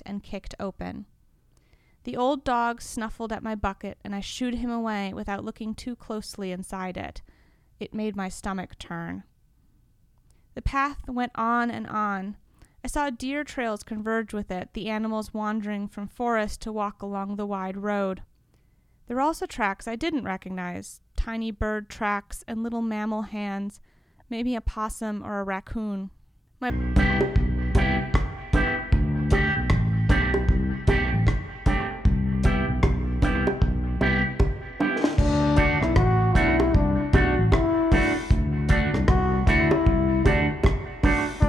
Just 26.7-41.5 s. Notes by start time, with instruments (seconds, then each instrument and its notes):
Already playing: fretless electric bass B1
26.96 fretless electric bass C2, clean electric guitar B3 E4 G4, kick, closed hi-hat, low bongo
27.21 high bongo
27.36 fretless electric bass B1, kick
27.75 fretless electric bass C2, clean electric guitar B3 E4 G4, kick, closed hi-hat, high bongo
28.14 kick, cross-stick
28.53 clean electric guitar B3 E4 G4, kick, closed hi-hat, low bongo
28.79 muted clean electric guitar stroke
28.92 fretless electric bass D2, kick
29.30 clean electric guitar A3 C4 G4, kick, closed hi-hat, high bongo
29.57 fretless electric bass B1
29.70 fretless electric bass A1, kick, cross-stick
30.09 fretless electric bass B1, clean electric guitar A3 C4 G4, kick, closed hi-hat, low bongo
30.34 high bongo
30.49 fretless electric bass C2, kick
30.87 fretless electric bass B1, clean electric guitar A3 C4 G4, kick, closed hi-hat, high bongo
31.13 fretless electric bass A1
31.27 kick, cross-stick
31.66 clean electric guitar A3 C4 G4, kick, closed hi-hat, low bongo
31.91 muted clean electric guitar stroke
32.05 fretless electric bass C2, kick
32.43 clean electric guitar B3 E4 G4, kick, closed hi-hat, high bongo
32.69 fretless electric bass B1
32.83 fretless electric bass B1, kick, cross-stick, high bongo
33.22 fretless electric bass C2, clean electric guitar B3 E4 G4, kick, closed hi-hat, low bongo
33.47 high bongo
33.62 fretless electric bass B1, kick
34.01 fretless electric bass C2, clean electric guitar B3 E4 G4, high bongo
34.40 kick, high bongo
34.79 clean electric guitar B3 E4 G4, low bongo
35.03 muted clean electric guitar stroke, snare
35.18 fretless electric bass D2, trombone D4, kick, crash
35.56 clean electric guitar A3 D4 F#4, kick, closed hi-hat
35.81 fretless electric bass B1, trombone E4, cross-stick
35.96 fretless electric bass A1, trombone F#4, kick, cross-stick
36.35 fretless electric bass B1, clean electric guitar A3 D4 F#4, trombone E4, kick, closed hi-hat
36.60 high bongo
36.74 fretless electric bass C2, trombone D4, kick
37.13 fretless electric bass B1, clean electric guitar A3 D4 F#4, trombone F#4, kick, closed hi-hat, high bongo
37.37 fretless electric bass A1
37.52 trombone E4, kick, cross-stick, high bongo
37.92 clean electric guitar A3 D4 F#4, kick, open hi-hat, low bongo
38.16 muted clean electric guitar stroke
38.30 fretless electric bass D2, kick, hi-hat pedal
38.69 clean electric guitar A3 D4 F#4, trombone D4, kick, closed hi-hat
38.94 fretless electric bass C2, cross-stick
39.08 fretless electric bass C2, trombone F#4, kick, cross-stick
39.46 fretless electric bass D2, clean electric guitar A3 D4 F#4, trombone E4, kick, closed hi-hat
39.71 high bongo
39.86 fretless electric bass C2, kick
40.25 fretless electric bass D2, clean electric guitar A3 D4 F#4, trombone D4, kick, closed hi-hat, high bongo
40.63 kick, cross-stick, high bongo
41.03 clean electric guitar A3 D4 F#4, kick, open hi-hat, low bongo
41.29 muted clean electric guitar stroke
41.41 fretless electric bass D2, trombone D4, kick, hi-hat pedal